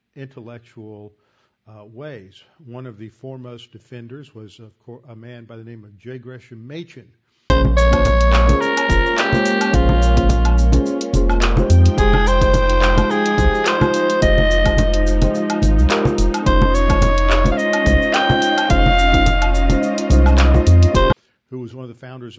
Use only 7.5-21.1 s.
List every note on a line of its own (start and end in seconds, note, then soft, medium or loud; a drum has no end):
7.50 8.54 A#1 loud
7.50 16.43 G#3 medium
7.50 7.66 A#3 medium
7.50 11.66 A#3 medium
7.50 7.66 C#4 medium
7.50 11.66 C#4 medium
7.50 7.66 F4 medium
7.50 7.66 G#4 medium
7.50 7.62 C5 loud
7.50 7.67 C5 medium
7.50 shaker soft
7.65 high conga medium
7.77 8.62 C#5 loud
7.77 shaker medium
7.91 8.01 A#3 medium
7.91 8.01 C#4 medium
7.91 8.02 F4 medium
7.91 8.02 G#4 medium
7.91 8.02 C5 medium
7.91 kick medium
7.91 closed hi-hat soft
7.91 low woodblock medium
7.91 shaker soft
8.05 closed hi-hat soft
8.05 high conga medium
8.05 low conga medium
8.05 shaker soft
8.21 closed hi-hat soft
8.33 clap medium
8.33 shaker medium
8.47 8.85 A#3 medium
8.47 8.86 C#4 medium
8.47 8.86 F4 medium
8.47 8.86 G#4 medium
8.47 8.87 C5 medium
8.47 closed hi-hat soft
8.47 high conga medium
8.47 shaker soft
8.60 9.20 A#4 medium
8.60 shaker soft
8.77 closed hi-hat medium
8.77 low woodblock medium
8.88 8.99 F1 medium
8.88 9.29 A#3 medium
8.88 9.29 C#4 medium
8.88 9.29 F4 medium
8.88 9.29 G#4 medium
8.88 9.30 C5 medium
8.88 kick loud
8.88 closed hi-hat soft
8.88 high conga medium
8.88 shaker medium
9.06 shaker soft
9.18 9.76 G4 medium
9.18 clap medium
9.18 closed hi-hat medium
9.18 shaker soft
9.32 9.71 G#3 medium
9.32 9.70 A#3 medium
9.32 9.70 C#4 medium
9.32 9.70 F4 medium
9.32 9.71 C5 medium
9.32 high conga medium
9.32 shaker soft
9.46 closed hi-hat soft
9.46 shaker medium
9.61 closed hi-hat soft
9.61 low woodblock medium
9.61 shaker soft
9.72 10.78 A#1 loud
9.72 9.90 A#3 medium
9.72 9.91 C#4 medium
9.72 9.91 F4 medium
9.72 10.58 F4 medium
9.72 9.91 G#4 medium
9.72 9.92 C5 loud
9.72 kick loud
9.72 closed hi-hat soft
9.72 shaker soft
9.89 high conga medium
10.02 shaker medium
10.16 10.25 A#3 medium
10.16 10.26 C#4 medium
10.16 10.26 F4 medium
10.16 10.26 G#4 medium
10.16 10.27 C5 medium
10.16 kick medium
10.16 closed hi-hat soft
10.16 shaker soft
10.29 closed hi-hat medium
10.29 high conga medium
10.29 low conga medium
10.29 shaker soft
10.45 closed hi-hat soft
10.45 low woodblock medium
10.58 shaker medium
10.72 11.10 A#3 medium
10.72 11.10 C#4 medium
10.72 11.11 F4 medium
10.72 11.11 G#4 medium
10.72 11.11 C5 medium
10.72 closed hi-hat soft
10.72 high conga medium
10.72 shaker soft
10.86 shaker soft
11.01 closed hi-hat soft
11.13 11.62 F1 loud
11.13 11.53 A#3 medium
11.13 11.53 C#4 medium
11.13 11.54 F4 medium
11.13 11.54 G#4 medium
11.13 11.54 C5 medium
11.13 closed hi-hat soft
11.13 high conga medium
11.13 shaker medium
11.30 low woodblock medium
11.30 shaker soft
11.42 clap medium
11.42 closed hi-hat medium
11.42 shaker soft
11.56 11.94 G#3 medium
11.56 11.95 D#4 medium
11.56 11.95 F4 medium
11.56 11.95 G4 medium
11.56 11.96 C5 medium
11.56 high conga medium
11.56 shaker soft
11.70 11.89 F2 medium
11.70 16.42 F3 medium
11.70 20.91 D#4 medium
11.70 13.92 G5 medium
11.70 closed hi-hat soft
11.70 shaker medium
11.86 closed hi-hat soft
11.86 shaker soft
11.97 13.03 F1 loud
11.97 12.14 G#3 medium
11.97 12.15 D#4 medium
11.97 12.15 F4 medium
11.97 12.15 G4 medium
11.97 12.29 G#4 medium
11.97 12.16 C5 medium
11.97 kick loud
11.97 closed hi-hat soft
11.97 shaker soft
12.13 high conga medium
12.13 low woodblock medium
12.27 13.12 C5 loud
12.27 shaker medium
12.40 12.50 G#3 medium
12.40 12.50 D#4 medium
12.40 12.51 F4 medium
12.40 12.51 G4 medium
12.40 12.51 C5 medium
12.40 kick medium
12.40 closed hi-hat soft
12.40 shaker soft
12.54 closed hi-hat soft
12.54 high conga medium
12.54 low conga medium
12.54 shaker soft
12.70 closed hi-hat soft
12.82 clap medium
12.82 shaker medium
12.96 13.34 G#3 medium
12.96 13.35 D#4 medium
12.96 13.35 F4 medium
12.96 13.35 G4 medium
12.96 13.36 C5 medium
12.96 closed hi-hat soft
12.96 high conga medium
12.96 low woodblock medium
12.96 shaker soft
13.11 13.69 G#4 medium
13.11 shaker soft
13.26 closed hi-hat soft
13.37 13.48 C2 medium
13.37 13.77 G#3 medium
13.37 13.77 D#4 medium
13.37 13.78 F4 medium
13.37 13.78 G4 medium
13.37 13.78 C5 medium
13.37 kick loud
13.37 closed hi-hat soft
13.37 high conga medium
13.37 shaker medium
13.55 shaker soft
13.66 14.22 C5 medium
13.66 clap medium
13.66 closed hi-hat medium
13.66 shaker soft
13.80 14.18 G#3 medium
13.80 14.19 D#4 medium
13.80 14.19 F4 medium
13.80 14.19 G4 medium
13.80 14.20 C5 medium
13.80 high conga loud
13.80 low woodblock medium
13.80 shaker soft
13.94 closed hi-hat soft
13.94 shaker medium
14.10 closed hi-hat soft
14.10 shaker soft
14.21 15.27 F1 loud
14.21 14.39 G#3 medium
14.21 14.39 D#4 medium
14.21 14.40 F4 medium
14.21 14.40 G4 medium
14.21 14.40 C5 medium
14.21 15.02 D#5 loud
14.21 kick loud
14.21 closed hi-hat medium
14.21 shaker soft
14.38 high conga medium
14.51 shaker medium
14.64 14.74 G#3 medium
14.64 14.74 D#4 medium
14.64 14.75 F4 medium
14.64 14.75 G4 medium
14.64 14.75 C5 medium
14.64 kick loud
14.64 closed hi-hat soft
14.64 low woodblock medium
14.64 shaker soft
14.77 closed hi-hat soft
14.77 high conga medium
14.77 low conga medium
14.77 shaker soft
14.94 closed hi-hat soft
15.07 shaker medium
15.21 15.59 G#3 medium
15.21 15.59 D#4 medium
15.21 15.59 F4 medium
15.21 15.60 G4 medium
15.21 15.60 C5 medium
15.21 closed hi-hat soft
15.21 high conga medium
15.21 shaker soft
15.35 shaker soft
15.50 closed hi-hat soft
15.50 low woodblock medium
15.62 15.80 G#1 medium
15.62 closed hi-hat soft
15.62 high conga medium
15.62 shaker medium
15.78 15.86 C2 loud
15.78 shaker soft
15.89 16.43 G#3 loud
15.89 16.43 D#4 medium
15.89 16.43 F4 medium
15.89 16.44 G4 medium
15.89 16.44 A#4 loud
15.89 clap medium
15.89 closed hi-hat medium
15.89 shaker soft
16.05 high conga loud
16.05 shaker soft
16.18 16.28 F1 medium
16.18 closed hi-hat soft
16.18 shaker medium
16.34 closed hi-hat soft
16.34 low woodblock medium
16.34 shaker soft
16.45 17.51 F1 loud
16.45 16.63 G#3 medium
16.45 16.63 C#4 medium
16.45 20.91 C#4 medium
16.45 16.63 D#4 medium
16.45 21.13 F4 medium
16.45 16.64 F4 medium
16.45 16.76 C5 medium
16.45 16.64 C5 medium
16.45 21.13 D#5 medium
16.45 kick loud
16.45 closed hi-hat medium
16.45 shaker soft
16.62 high conga medium
16.74 17.51 C#5 medium
16.74 shaker medium
16.88 16.98 G#3 medium
16.88 16.98 C#4 medium
16.88 16.98 D#4 medium
16.88 16.99 F4 medium
16.88 16.99 C5 medium
16.88 kick loud
16.88 closed hi-hat soft
16.88 low woodblock medium
16.88 shaker soft
17.01 closed hi-hat soft
17.01 high conga medium
17.01 low conga medium
17.01 shaker soft
17.18 closed hi-hat soft
17.30 clap medium
17.30 shaker medium
17.44 17.82 G#3 medium
17.44 17.83 C#4 medium
17.44 17.83 D#4 medium
17.44 17.83 F4 medium
17.44 17.84 C5 medium
17.44 closed hi-hat soft
17.44 high conga medium
17.44 shaker soft
17.52 17.59 F5 medium
17.57 18.15 D#5 loud
17.57 shaker soft
17.73 closed hi-hat medium
17.73 low woodblock medium
17.84 17.96 C2 loud
17.84 18.25 G#3 medium
17.84 18.25 C#4 medium
17.84 18.26 D#4 medium
17.84 18.26 F4 medium
17.84 18.26 C5 medium
17.84 kick medium
17.84 closed hi-hat soft
17.84 high conga medium
17.84 shaker medium
18.02 shaker soft
18.13 18.70 G5 loud
18.13 clap medium
18.13 closed hi-hat medium
18.13 shaker soft
18.29 18.67 G#3 medium
18.29 18.67 C#4 medium
18.29 18.68 D#4 medium
18.29 18.68 F4 medium
18.29 18.68 C5 medium
18.29 high conga medium
18.29 shaker soft
18.42 closed hi-hat soft
18.42 shaker medium
18.58 closed hi-hat soft
18.58 low woodblock medium
18.58 shaker soft
18.69 19.75 F1 loud
18.69 18.87 G#3 medium
18.69 18.87 C#4 medium
18.69 18.88 D#4 medium
18.69 18.88 F4 medium
18.69 18.88 C5 medium
18.69 19.78 F5 loud
18.69 kick loud
18.69 closed hi-hat medium
18.69 shaker soft
18.86 high conga medium
18.99 shaker medium
19.12 19.22 G#3 medium
19.12 19.22 C#4 medium
19.12 19.23 D#4 medium
19.12 19.23 F4 medium
19.12 19.23 C5 medium
19.12 kick medium
19.12 closed hi-hat soft
19.12 shaker soft
19.26 closed hi-hat medium
19.26 high conga medium
19.26 low conga medium
19.26 shaker soft
19.42 closed hi-hat soft
19.42 low woodblock medium
19.55 shaker medium
19.69 20.07 G#3 medium
19.69 20.07 C#4 medium
19.69 20.08 D#4 medium
19.69 20.08 F4 medium
19.69 20.08 C5 medium
19.69 closed hi-hat soft
19.69 high conga medium
19.69 shaker soft
19.83 shaker soft
19.98 closed hi-hat medium
20.10 20.59 C2 loud
20.10 20.50 G#3 medium
20.10 20.50 C#4 medium
20.10 20.51 D#4 medium
20.10 20.51 F4 medium
20.10 20.51 C5 medium
20.10 closed hi-hat soft
20.10 high conga medium
20.10 shaker medium
20.26 low woodblock medium
20.26 shaker soft
20.38 clap medium
20.38 closed hi-hat medium
20.38 shaker soft
20.53 20.91 G#3 medium
20.53 20.92 C#4 medium
20.53 20.92 D#4 medium
20.53 20.92 F4 medium
20.53 20.92 C5 medium
20.53 high conga medium
20.53 shaker soft
20.67 20.86 F2 medium
20.67 closed hi-hat soft
20.67 shaker medium
20.83 closed hi-hat soft
20.83 shaker soft
20.93 21.13 D#1 loud
20.93 21.13 C#3 medium
20.93 21.11 A#3 medium
20.93 21.12 C#4 medium
20.93 21.12 F4 medium
20.93 21.13 G4 medium
20.93 21.12 G4 medium
20.93 21.13 C5 medium
20.93 21.13 C5 loud
20.93 kick loud
20.93 closed hi-hat medium
20.93 shaker soft